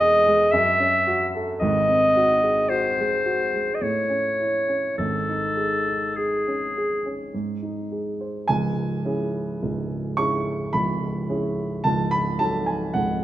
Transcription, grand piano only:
Already playing: E1 E2 G#3 C#4
0.00 G#4
0.27 G#3
0.53 F#2
0.80 C#4
1.07 F#4
1.35 A4
1.61 G#1 G#2
1.89 C4
2.16 F#4
2.43 G#4
2.70 F#4
2.99 G#3
3.26 F#4
3.54 G#3
3.81 A2
4.10 C#4
4.39 E4
4.69 C#4
4.98 G#1 G#2
5.29 D#4
5.57 G#4
5.87 D#4
6.18 G#4
6.47 C#4
6.77 G#4
7.06 C#4
7.34 G#2
7.62 D#4
7.92 G#4
8.21 C5
8.48 C#1 C#2 G#5
9.05 C#4 E4 G#4
9.62 C#1 C#2
10.17 C#4 E4 G#4 C#6
10.73 C#1 C#2 B5
11.29 C#4 E4 G#4
11.84 C#1 C#2 A5
12.11 B5
12.39 F#3 D#4 A4 A5
12.66 G#5
12.94 C#1 C#2 F#5

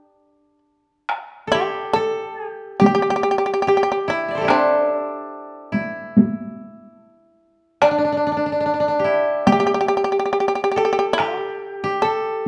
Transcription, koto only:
Already playing: D4
1.47 A4
1.54 G4
1.96 A4
2.48 G4
2.81 G4
3.67 G4
4.08 E4
4.28 D5 E5
4.35 A4 C5
4.41 E4 G4
4.48 D4
5.72 E4
7.82 D4
7.91 D4
7.98 D4
8.04 D4
8.12 D4
8.17 D4
8.27 D4
8.32 D4
8.37 D4
8.46 D4
8.52 D4
8.60 D4
8.66 D4
8.74 D4
8.80 D4
8.88 D4
8.99 G4
9.04 E4
9.47 G4
10.76 A4
11.20 G4
11.84 G4
12.04 A4

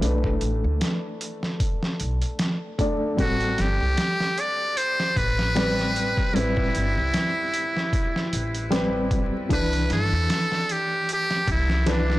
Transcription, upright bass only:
0.02 B1
0.42 A1
0.64 D2
2.01 B1
3.19 A1
3.59 G1
3.81 C2
5.17 A1
6.35 A1
6.76 G1
6.98 C2
8.33 A1
9.51 C2
9.90 G1
10.13 E2
11.48 C2

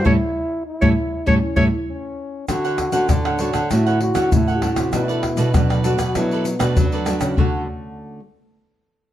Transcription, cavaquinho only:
0.05 A4 C#5 E5
0.82 A4 C#5 E5
1.27 A4 C#5 E5
1.57 A4 C#5 E5
2.49 D4 A4 C#5 F#5
2.65 A4 C#5 F#5
2.78 muted cavaquinho stroke
2.93 A4 C#5 F#5
3.10 D4 A4 C#5 F#5
3.25 A4 C#5 F#5
3.39 D4 A4 C#5 F#5
3.53 A4 C#5 F#5
3.70 D4 A4 C#5 F#5
3.86 A4 C#5 F#5
4.00 muted cavaquinho stroke
4.15 A4 C#5 F#5
4.48 A4 C#5 F#5
4.62 D4 A4 C#5 F#5
4.93 D4 A4 B4 D5
5.08 A4 B4 D5
5.23 muted cavaquinho stroke
5.37 A4 B4 D5
5.54 D4 A4 B4 D5
5.70 A4 B4 D5
5.84 D4 A4 B4 D5
5.98 A4 B4 D5
6.16 D4 A4 B4 D5
6.32 A4 B4 D5
6.59 A4 B4 D5
6.93 A4 B4 D5
7.06 D4 A4 B4 D5
7.37 D4 A4 C#5 F#5

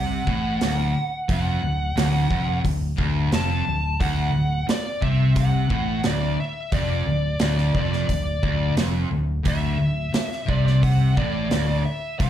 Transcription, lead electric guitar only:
Already playing: F#5
1.32 F#5
3.35 A5
4.01 F#5
4.70 D5
5.03 E5
5.36 F#5
6.06 D5
6.40 E5
6.73 D5
7.41 D5
7.75 D5
8.08 D5
9.48 E5
10.49 D5
10.66 D5
10.84 F#5
11.17 D5
11.85 E5
12.19 F#5

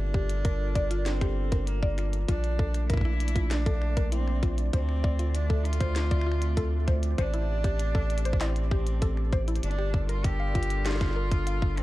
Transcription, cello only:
Already playing: D4
1.06 C4
1.67 A#3
2.29 D4
2.90 E4
3.51 D4
4.12 C4
4.73 C4
5.35 D4
5.65 F4
7.18 D4
8.41 C4
8.71 C4
9.63 D4
10.09 F4
10.24 G4
10.86 F4
11.77 C4

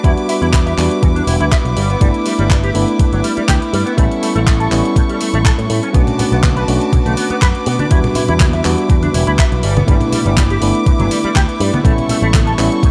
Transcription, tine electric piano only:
0.03 G3 B3 D4 F#4
0.78 G3 B3 D4 F#4
2.00 A3 B3 D4 E4
2.74 A3 B3 D4 E4
3.97 G3 B3 C#4 E4
4.71 G3 B3 C#4 E4
5.93 A3 C#4 D4 F#4
6.68 A3 C#4 D4 F#4
7.90 G3 B3 D4 F#4
8.64 G3 B3 D4 F#4
9.87 A3 B3 D4 E4
10.61 A3 B3 D4 E4
11.84 G3 B3 C#4 E4
12.58 G3 B3 C#4 E4

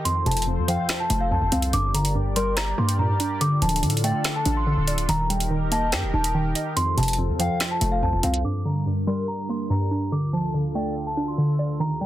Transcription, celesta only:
0.05 C6
0.26 A5
0.69 G5
1.00 A5
1.20 F5
1.32 A5
1.52 F5
1.73 D6
1.94 A#5
2.36 C6
2.57 A#5
2.78 C6
2.99 A#5
3.41 D6
3.62 A5
4.04 G5
4.36 A5
4.57 C6
5.09 A#5
5.30 G5
5.72 A5
5.92 G5
6.14 A5
6.34 G5
6.76 C6
6.98 A5
7.40 G5
7.71 A5
7.92 F5
8.03 A5
8.24 F5
8.45 D6
8.65 A#5
9.07 C6
9.28 A#5
9.50 C6
9.70 A#5
10.12 D6
10.33 A5
10.75 G5
11.07 A5
11.28 C6
11.80 A#5
12.01 G5

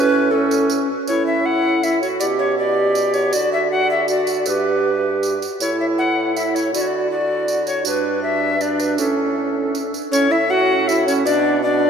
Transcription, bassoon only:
Already playing: A2
1.08 A2
2.22 B2
3.34 D3
4.48 G2
5.60 A2
6.74 D3
7.86 G2
8.99 A2
10.13 A2
11.26 B2

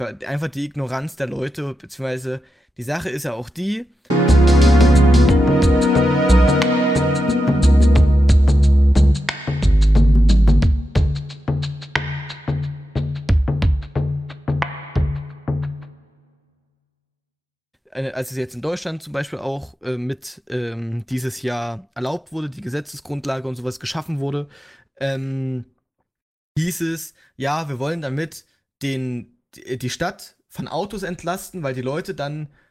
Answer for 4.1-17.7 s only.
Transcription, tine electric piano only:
Already playing: F3 B3 C#4 D#4 G#4
5.27 F#3 B3 C#4 D#4 A#4

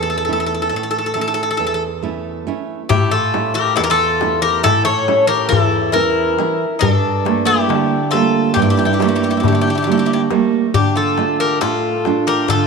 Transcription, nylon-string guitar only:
Already playing: E2 A3 C#4 E4
0.28 A3 C#4 E4
0.72 A2
1.15 A3 C#4 E4
1.59 E2
2.03 A3 C#4 E4
2.47 A3 C#4 E4
2.91 A2
3.34 A3 C#4 E4
3.78 E2
4.22 A3 C#4 E4
4.65 A2
5.08 A3 C#4 E4
5.51 E2
5.95 E3 C#4 E4
6.39 C#4 E4
6.82 G2
7.25 G3 A3 A#3
7.69 D3
8.13 G3 A3 A#3
8.57 G2
8.99 G3 A3 A#3
9.43 D3
9.87 G3 A3 A#3
10.31 G3 A3 A#3
10.75 D3
11.18 A3 D4 F4
11.62 A2
12.06 A3 D4 F4
12.49 D3

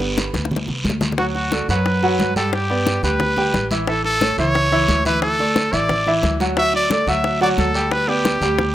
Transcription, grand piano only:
Already playing: D3 G3 B3 B4
1.18 F#3 F#4 F#5
1.53 A3 A4 D5
1.70 F#3 F#4 F#5
2.03 F#3 F#4 F#5
2.36 G3 G4 G5
2.70 B3 B4 D5
3.04 G3 G4 G5
3.38 G3 G4 G5
3.71 E3 E4 E5
3.88 E3 E4 E5
4.21 A3 A4 C#5
4.38 E3 E4 E5
4.72 E3 E4 E5
5.05 E3 E4 E5
5.40 A3 A4 D5
5.73 E3 E4 E5
6.07 E3 E4 E5
6.40 F#3 F#4 F#5
6.57 F#3 F#4 F#5
6.91 A3 A4 D5
7.08 F#3 F#4 F#5
7.41 F#3 F#4 F#5
7.75 G3 G4 G5
8.08 B3 B4 D5
8.42 G3 G4 G5

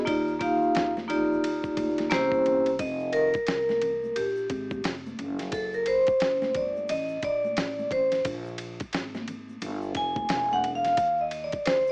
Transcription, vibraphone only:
0.05 A#3 D#4 F4 G4 D5
0.39 A#3 D#4 F4 G4 F5
1.08 A#3 D#4 F4 G4 D5
2.10 A#3 C#4 E4 G4 C5
2.80 D#5
3.13 A#4
4.16 G4
5.53 A4
5.74 A#4
5.87 C5
6.56 D5
6.90 D#5
7.24 D5
7.92 C5
9.97 G#5
10.53 F#5
10.75 F5
11.21 D#5
11.44 D5
11.66 C5

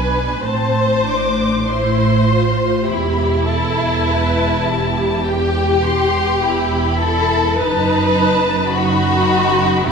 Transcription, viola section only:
Already playing: D4
0.44 C4
1.05 D4
1.69 E4
2.29 F4
2.86 G4
3.46 A4
4.08 B4
4.67 G4
6.43 E4
7.58 D#4
8.71 D#4
9.86 E4

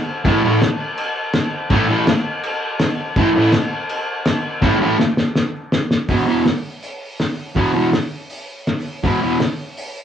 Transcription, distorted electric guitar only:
0.25 A2 E3 A3
0.43 A2 E3 A3
1.70 A2 E3 A3
1.88 A2 E3 A3
3.18 A2 E3 A3
3.35 A2 E3 A3
4.62 A2 E3 A3
4.81 A2 E3 A3
6.09 E2 B2 E3
6.28 E2 B2 E3
7.56 E2 B2 E3
7.74 E2 B2 E3
9.04 E2 B2 E3
9.22 E2 B2 E3

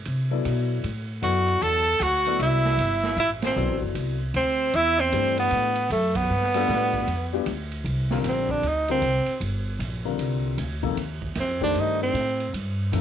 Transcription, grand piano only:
0.31 F#3 B3 E4 A4 D5
1.22 F#3 B3 E4 A4 D5
2.26 F#3 B3 E4 A4 D5
3.56 F#3 B3 E4 A4 D5
5.12 E3 A3 D4 G4 B4
6.54 G3 B3 D4 F4 A4
7.33 G3 B3 D4 F4 G4
8.10 D3 G3 C4 F4 A#4
8.89 D3 G3 C4 F4 A#4
10.05 D3 G3 C4 F4 A#4
10.83 C3 F3 A#3 D#4 A4
11.61 D#3 A3 D4 G4 C5
12.93 C3 F3 A#3 D#4 A4

